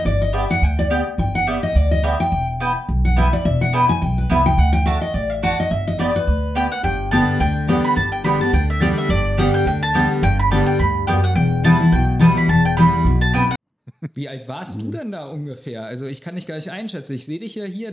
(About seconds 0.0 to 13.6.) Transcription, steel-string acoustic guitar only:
0.06 D5
0.22 D#5
0.34 E5
0.50 F#5
0.63 G5
0.79 D5
1.19 G5
1.35 F#5
1.47 E5
1.63 D#5
1.76 D5
1.91 D#5
2.05 E5
2.20 G5
3.05 F#5
3.18 E5
3.33 D5
3.45 E5
3.61 F#5
3.73 G5
3.89 G#5
4.02 G5
4.18 B4
4.31 E5
4.46 G5
4.58 F#5
4.73 G5
4.86 E5
5.01 D#5
5.14 D5
5.30 E5
5.43 F#5
5.60 D#5
5.72 E5
5.87 D#5
5.99 D5
6.16 B4
6.83 G2
7.12 D3 G3 B3 G4
7.40 D3
7.67 D3 G3 B3 G4
7.97 G2
8.24 D3 G3 B3 G4
8.40 B3 G4
8.53 D3
8.80 D3 G3 B3 G4
9.10 G2
9.38 D3 G3 B3 G4
9.66 D3
9.94 D3 G3 B3 G4
10.23 G2
10.52 D3 G3 B3 G4
10.80 G2
11.08 F#2
11.35 E2
11.63 E3 G3 B3 E4
11.80 B3 E4
11.93 B2
12.19 E3 G3 B3 E4
12.49 E2
12.77 E3 G3 B3 E4
13.06 B2
13.34 C3

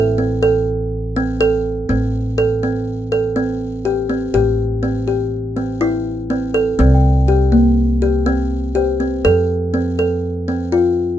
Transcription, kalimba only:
0.18 C4
0.43 A4
1.16 C4
1.41 A4
1.89 C4
2.38 A4
2.63 C4
3.12 A4
3.36 C4
3.85 G4
4.09 C4
4.34 G4
4.83 C4
5.08 G4
5.57 C4
5.81 E4
6.30 C4
6.54 A4
6.79 C4
7.28 G4
7.52 A#3
8.02 G4
8.26 C4
8.75 G4
9.00 C4
9.25 A4
9.74 C4
9.99 A4
10.48 C4
10.72 F4

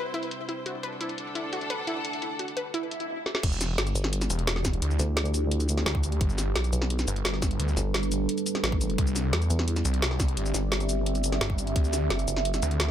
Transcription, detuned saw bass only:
3.43 E1
3.78 G1
4.30 E1
4.82 D2
5.86 D2
6.21 G1
6.56 B1
7.08 G1
7.60 D2
8.98 C2
9.33 E2
9.85 C2
10.37 G1
11.41 G1
11.76 D2
12.10 F#1
12.62 D2

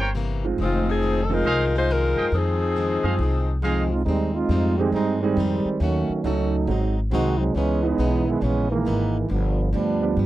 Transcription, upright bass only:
Already playing: G1
0.58 F1
1.44 C2
2.16 F#2
2.32 F2
3.03 F#2
3.19 C2
4.06 D#2
4.49 F2
4.92 G2
5.37 F2
5.65 muted upright bass stroke
5.80 D#2
6.09 muted upright bass stroke
6.24 C#2
6.67 G#1
7.11 C2
7.55 C#2
7.98 B1
8.42 A#1
8.86 G#1
9.30 G1
9.73 D2
10.17 G2

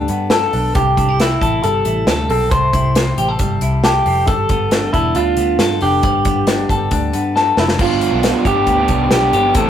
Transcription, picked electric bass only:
0.09 G2
0.53 B1
0.75 C2
0.97 C2
1.41 A1
1.64 G1
1.86 A1
2.07 D2
2.29 B1
2.52 C2
2.73 C2
3.18 A1
3.40 G1
3.62 C2
4.06 F1
4.28 G1
4.50 G1
4.94 E1
5.15 D2
5.37 D2
5.59 G2
5.82 F1
6.03 G1
6.26 G1
6.70 G1
6.92 D2
7.14 G2
7.57 F1
7.79 G1
8.12 B1
8.45 G1
8.67 D2
8.89 C2
9.11 B1
9.33 G1
9.55 A1

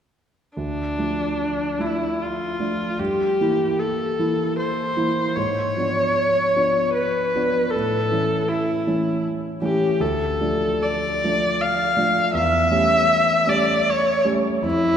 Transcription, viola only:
0.57 D4
1.81 E4
2.22 F4
2.99 G4
3.79 A4
4.59 C5
5.36 C#5
6.94 B4
7.71 A4
8.48 E4
9.62 G4
10.01 A4
10.83 D5
11.61 F5
12.34 E5
13.49 D5
13.90 C#5
14.65 E4

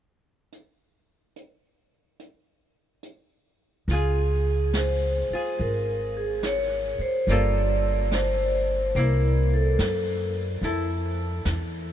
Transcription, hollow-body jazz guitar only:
3.91 F4 G#4
5.33 F4 G#4
7.30 G3 A#3 F4 A4
8.96 A#3 E4
10.64 E4 A4

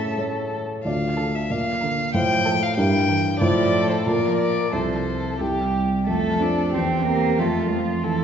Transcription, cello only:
Already playing: C#3
1.18 D3
1.83 D3
2.46 F3
3.08 E3
3.41 F3
4.06 F3
4.73 F3
5.40 G3
6.07 A3
6.40 D4
6.74 C4
7.06 A#3
7.39 A3
7.71 F3
8.03 E3

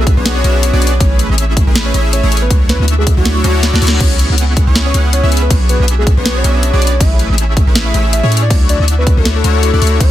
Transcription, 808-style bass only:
Already playing: B1
0.17 B1
0.44 B1
0.73 B1
1.00 A1
1.30 A1
1.67 A1
1.94 A1
2.23 A1
2.51 D2
2.80 D2
3.17 D2
3.44 D2
3.73 D2
3.82 D2
4.00 C#2
4.30 C#2
4.67 C#2
4.94 C#2
5.23 C#2
5.50 B1
5.80 B1
6.17 B1
6.44 B1
6.73 B1
7.01 A1
7.30 A1
7.67 A1
7.94 A1
8.23 A2
8.50 D2
8.80 D2
9.17 D2
9.44 D2
9.73 D2
9.82 D2
10.00 C#2

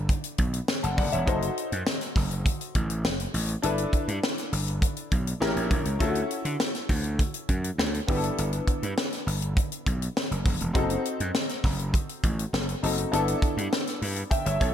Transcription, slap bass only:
Already playing: G1
0.39 B1
0.84 F#1
0.98 F#1
1.14 E1
1.28 F#1
1.72 F#2
2.16 F#1
2.75 A1
3.05 F#1
3.34 A1
3.64 G1
4.08 G2
4.52 G1
5.12 B1
5.41 A1
5.56 A#1
5.71 A#1
5.86 C#2
6.00 D2
6.45 D3
6.89 D2
7.49 F#2
7.78 D2
8.09 G1
8.38 G1
8.83 G2
9.27 G1
9.87 B1
10.31 F#1
10.46 F#1
10.61 E1
10.75 F#1
11.20 F#2
11.64 F#1
12.24 A1
12.53 F#1
12.83 F#1
13.13 G1
13.57 G2
14.02 G2
14.46 G1
14.61 B1

